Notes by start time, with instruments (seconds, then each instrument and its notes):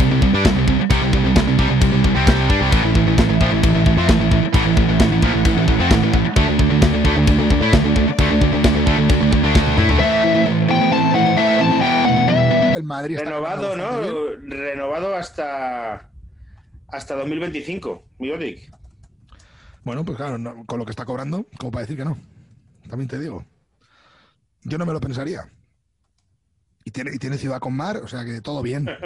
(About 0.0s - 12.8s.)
0.00 distorted electric guitar C3 G3, crash
0.11 picked electric bass C2, distorted electric guitar C3 G3
0.22 picked electric bass C2, distorted electric guitar C3 G3, kick
0.33 picked electric bass G2, distorted electric guitar G3 D4
0.45 picked electric bass C2, distorted electric guitar C3 G3, kick, snare, crash
0.55 picked electric bass C2, distorted electric guitar C3 G3
0.68 picked electric bass C2, distorted electric guitar C3 G3, kick
0.79 muted picked electric bass stroke, muted distorted electric guitar stroke
0.90 picked electric bass C2, distorted electric guitar C3 G3, kick, crash
1.02 picked electric bass C2, distorted electric guitar C3 G3
1.13 picked electric bass C2, distorted electric guitar C3 G3, kick
1.24 picked electric bass C2, distorted electric guitar C3 G3
1.36 picked electric bass C2, distorted electric guitar C3 G3, kick, snare, crash
1.47 picked electric bass C2, distorted electric guitar C3 G3
1.59 picked electric bass C2, distorted electric guitar C3 G3, kick
1.70 picked electric bass C2, distorted electric guitar C3 G3
1.81 picked electric bass C2, distorted electric guitar C3 G3, kick, crash
1.93 picked electric bass C2, distorted electric guitar C3 G3
2.04 picked electric bass C2, distorted electric guitar C3 G3, kick
2.16 picked electric bass C2, distorted electric guitar C3 G3 C4
2.27 kick, snare, crash
2.50 picked electric bass G2, distorted electric guitar G3 D4, kick
2.61 picked electric bass C2, distorted electric guitar C3 G3
2.72 picked electric bass A1, distorted electric guitar A2 E3, string section A3 E4 E5, kick, crash
2.83 picked electric bass A1, distorted electric guitar A2 E3
2.95 picked electric bass A1, distorted electric guitar A2 E3, kick
3.06 picked electric bass A1, distorted electric guitar A2 E3
3.18 picked electric bass A1, distorted electric guitar A2 E3, kick, snare, crash
3.29 picked electric bass A1, distorted electric guitar A2 E3
3.41 picked electric bass A#1, distorted electric guitar A#2 F3, kick
3.52 picked electric bass A1, distorted electric guitar A2 E3
3.63 picked electric bass A1, distorted electric guitar A2 E3, kick, crash
3.75 picked electric bass A1, distorted electric guitar A2 E3
3.86 picked electric bass A1, distorted electric guitar A2 E3, kick
3.97 picked electric bass F2, distorted electric guitar F3 C4
4.09 picked electric bass A1, distorted electric guitar A2 E3, kick, snare, crash
4.20 picked electric bass A1, distorted electric guitar A2 E3
4.31 picked electric bass A1, distorted electric guitar A2 E3, kick
4.43 muted picked electric bass stroke, muted distorted electric guitar stroke
4.53 picked electric bass A1, distorted electric guitar A2 E3, string section F#5, kick, crash
4.66 picked electric bass A1, distorted electric guitar A2 E3
4.77 picked electric bass A1, distorted electric guitar A2 E3, kick
4.88 picked electric bass A1, distorted electric guitar A2 E3
5.00 picked electric bass A1, distorted electric guitar A2 E3, kick, snare, crash
5.11 picked electric bass A1, distorted electric guitar A2 E3
5.22 picked electric bass A#1, distorted electric guitar A#2 F3, kick
5.34 picked electric bass A1, distorted electric guitar A2 E3
5.45 picked electric bass A1, distorted electric guitar A2 E3, kick, crash
5.57 picked electric bass A1, distorted electric guitar A2 E3
5.68 picked electric bass A1, distorted electric guitar A2 E3, kick
5.79 picked electric bass F2, distorted electric guitar F3 C4
5.90 picked electric bass A1, distorted electric guitar A2 E3, kick, snare, crash
6.02 picked electric bass A1, distorted electric guitar A2 E3
6.13 picked electric bass A1, distorted electric guitar A2 E3, kick
6.25 muted distorted electric guitar stroke
6.36 picked electric bass D2, distorted electric guitar D3 A3, string section D4 D5, kick, crash
6.47 picked electric bass D2, distorted electric guitar D3 A3
6.59 picked electric bass D2, distorted electric guitar D3 A3, kick
6.70 picked electric bass D2, distorted electric guitar D3 A3
6.82 picked electric bass D2, distorted electric guitar D3 A3, kick, snare, crash
6.94 picked electric bass D2, distorted electric guitar D3 A3
7.04 picked electric bass D2, distorted electric guitar D3 A3, kick
7.16 picked electric bass D2, distorted electric guitar D3 A3
7.27 picked electric bass D2, distorted electric guitar D3 A3, kick, crash
7.39 picked electric bass D2, distorted electric guitar D3 A3
7.50 picked electric bass D2, distorted electric guitar D3 A3, kick
7.61 picked electric bass A2, distorted electric guitar A3 E4
7.73 picked electric bass D2, distorted electric guitar D3 A3, kick, snare, crash
7.84 picked electric bass D2, distorted electric guitar D3 A3
7.96 picked electric bass D2, distorted electric guitar D3 A3, kick
8.08 muted picked electric bass stroke, muted distorted electric guitar stroke
8.18 picked electric bass D2, distorted electric guitar D3 A3, kick, crash
8.31 picked electric bass D2, distorted electric guitar D3 A3
8.41 picked electric bass D2, distorted electric guitar D3 A3, kick
8.53 picked electric bass D2, distorted electric guitar D3 A3
8.64 picked electric bass D2, distorted electric guitar D3 A3, kick, snare, crash
8.76 picked electric bass D2, distorted electric guitar D3 A3
8.87 picked electric bass D2, distorted electric guitar D3 A3, kick
8.98 picked electric bass D2, distorted electric guitar D3 A3
9.09 picked electric bass D2, distorted electric guitar D3 A3, kick, crash
9.22 picked electric bass D2, distorted electric guitar D3 A3
9.33 picked electric bass D2, distorted electric guitar D3 A3, kick
9.44 picked electric bass D2, distorted electric guitar D3 A3 D4
9.55 kick, snare
9.67 high tom
9.78 picked electric bass A2, distorted electric guitar A3 E4, mid tom
9.89 picked electric bass D2, distorted electric guitar D3 A3, floor tom
10.00 distorted electric guitar A2 E3 A3, lead electric guitar A3 E5, string section A3 E4 C5
10.23 distorted electric guitar A2 E3
10.34 distorted electric guitar A2 E3
10.46 distorted electric guitar A2 E3
10.69 distorted electric guitar A2 E3, lead electric guitar B3 G5
10.81 distorted electric guitar A2 E3
10.92 distorted electric guitar A2 E3, lead electric guitar C4 A5
11.14 distorted electric guitar A2 E3, lead electric guitar A3 F#5
11.26 distorted electric guitar A2 E3
11.37 distorted electric guitar A2 E3 A3, lead electric guitar A3 E5
11.59 distorted electric guitar A2 E3, lead electric guitar C4 A5
11.72 distorted electric guitar A2 E3
11.81 distorted electric guitar E2 B2 E3, string section G3 B4, lead electric guitar B3 G5
12.05 distorted electric guitar E2 B2, lead electric guitar A3 F#5
12.16 distorted electric guitar E2 B2
12.28 distorted electric guitar E2 B2, lead electric guitar G3 E5
12.51 distorted electric guitar E2 B2
12.62 distorted electric guitar E2 B2